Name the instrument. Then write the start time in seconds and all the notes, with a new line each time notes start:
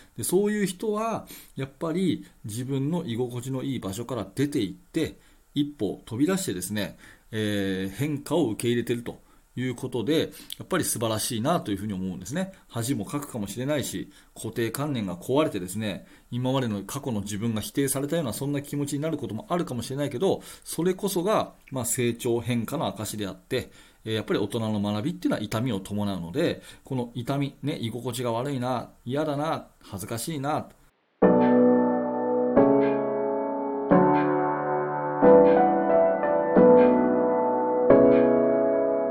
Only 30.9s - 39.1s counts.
upright piano
31.22 B1 B2 B3 A4 D5
32.56 C#2 C#3 A3 G4 C#5
33.91 D2 D3 F#3 D4 C#5
35.22 A1 A2 G3 D4 B4
35.57 F#5
35.89 E5
36.23 D5
36.56 B1 B2 A3 D4 B4
37.89 C#2 C#3 B3 E4 C#5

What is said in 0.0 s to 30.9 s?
で、そういう人は、やっぱり自分の居心地のいい場所から出て行って、一歩飛び出してですね、えー、変化を受け入れてると。いうことで、やっぱり素晴らしいなというふうに思うんですね。恥もかくかもしれないし、固定観念が壊れてですね、今までの過去の自分が否定されたようなそんな気持ちになることもあるかもしれないけど、それこそが、まあ、成長変化の証であって、やっぱり大人の学びっていうのは痛みを伴うので、この痛み、ね、居心地が悪いな、嫌だな、恥ずかしいな、